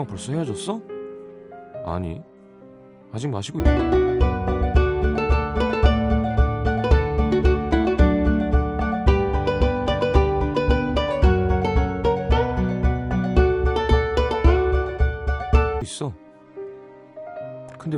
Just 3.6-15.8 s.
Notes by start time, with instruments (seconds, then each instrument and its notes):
3.65 nylon-string guitar B2, hollow-body jazz guitar D4, charango B4 D5 F#5, bombo low
3.77 hollow-body jazz guitar E4 F#4
3.92 nylon-string guitar B3 D4 F#4, hollow-body jazz guitar F#4, charango B4 D5 F#5, bombo rim, bombo low
4.08 charango D5 F#5
4.20 nylon-string guitar F#2, hollow-body jazz guitar B4, charango B4 D5 F#5, bombo low
4.47 nylon-string guitar B3 D4 F#4, charango B4 D5 F#5, bombo rim, bombo low
4.61 charango D5 F#5, bombo low
4.74 nylon-string guitar D3, hollow-body jazz guitar F#4, charango A4 D5 F#5, bombo low
5.02 nylon-string guitar A3, charango A4 D5 F#5, bombo low
5.15 hollow-body jazz guitar A4, charango D5 F#5
5.29 nylon-string guitar D3, charango A4 D5 F#5, hollow-body jazz guitar A4, bombo low
5.55 nylon-string guitar A3, charango A4 D5 F#5, bombo low
5.60 hollow-body jazz guitar B4
5.69 hollow-body jazz guitar A4, charango D5 F#5
5.83 nylon-string guitar A2, charango A4 D5 F#5, hollow-body jazz guitar D5, bombo low
6.10 nylon-string guitar A3, charango A4 D5 F#5, bombo low
6.24 charango D5 F#5
6.37 nylon-string guitar D3, charango A4 D5 F#5, bombo low
6.64 nylon-string guitar A3, charango A4 D5 F#5, bombo low
6.77 charango D5 F#5
6.84 hollow-body jazz guitar B4
6.91 nylon-string guitar D3, charango A4 D5 F#5, hollow-body jazz guitar A4, bombo low
7.17 nylon-string guitar A3, charango A4 D5 F#5, bombo low
7.31 hollow-body jazz guitar F#4, charango D5 F#5
7.43 nylon-string guitar D3, hollow-body jazz guitar F#4, charango A4 D5 F#5, bombo low
7.71 nylon-string guitar A3, hollow-body jazz guitar E4, charango A4 D5 F#5, bombo low
7.85 hollow-body jazz guitar F#4, charango D5 F#5
7.98 nylon-string guitar F#3, hollow-body jazz guitar D4, charango A4 D5 F#5, bombo low
8.25 nylon-string guitar A3, charango A4 D5 F#5, bombo low
8.40 charango D5 F#5
8.51 nylon-string guitar D3, charango A4 D5 F#5, bombo low
8.79 nylon-string guitar A3, charango A4 D5 F#5, bombo rim, bombo low
8.92 charango D5 F#5
9.06 nylon-string guitar G2, charango G4 B4 D5 G5 B5, hollow-body jazz guitar G4, bombo low
9.33 nylon-string guitar D3, charango B4 D5 G5 B5, bombo low
9.47 hollow-body jazz guitar B4, charango B4 D5 B5
9.60 nylon-string guitar B3, hollow-body jazz guitar B4, charango B4 D5 G5 B5, bombo low
9.86 nylon-string guitar D3, charango B4 D5 G5 B5, hollow-body jazz guitar D5, bombo low
10.01 hollow-body jazz guitar B4, charango B4 D5 B5
10.14 nylon-string guitar D3, charango G4 B4 D5 G5 B5, hollow-body jazz guitar G4, bombo low
10.40 nylon-string guitar D4, charango B4 D5 G5 B5, bombo low
10.55 charango B4 D5 B5, hollow-body jazz guitar B4
10.68 nylon-string guitar B3, charango B4 D5 G5 B5, hollow-body jazz guitar B4, bombo low
10.94 nylon-string guitar D3, charango B4 D5 G5 B5, hollow-body jazz guitar D5, bombo low
11.08 charango B4 D5 B5, hollow-body jazz guitar C#5
11.22 nylon-string guitar F#2, hollow-body jazz guitar F#4, charango A#4 C#5 F#5, bombo low
11.49 nylon-string guitar C#3, charango A#4 C#5 F#5, bombo low
11.62 hollow-body jazz guitar A4, charango C#5 F#5
11.75 nylon-string guitar C#4, charango A#4 C#5 F#5, bombo low
12.03 nylon-string guitar C#3, charango A#4 C#5 F#5, hollow-body jazz guitar A#4, bombo low
12.16 charango C#5 F#5
12.29 nylon-string guitar B2, charango B4 D5 F#5, hollow-body jazz guitar B4, bombo low
12.56 nylon-string guitar F#3, charango B4 D5 F#5, bombo low
12.69 charango D5 F#5
12.83 nylon-string guitar F#4, charango B4 D5 F#5, bombo low
13.11 nylon-string guitar F#3, charango B4 D5 F#5, bombo rim, bombo low
13.24 charango D5 F#5
13.36 hollow-body jazz guitar F#4, charango A4 D5 F#5, bombo low
13.63 charango A4 D5 F#5, bombo low
13.76 hollow-body jazz guitar A4, charango D5 F#5
13.89 hollow-body jazz guitar A4, charango A4 D5, bombo low
13.93 charango F#5
14.17 charango A4 D5 F#5, hollow-body jazz guitar B4, bombo low
14.31 hollow-body jazz guitar A4, charango D5 F#5
14.44 hollow-body jazz guitar F#4, charango A4 D5 F#5, bombo low
14.72 charango A4 D5 F#5, bombo low
14.86 charango D5 F#5
14.99 charango A4 D5 F#5, bombo low
15.26 charango A4 D5 F#5, bombo low
15.40 charango D5 F#5
15.53 charango A4 D5 F#5, hollow-body jazz guitar A4, bombo low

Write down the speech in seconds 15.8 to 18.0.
있어. 근데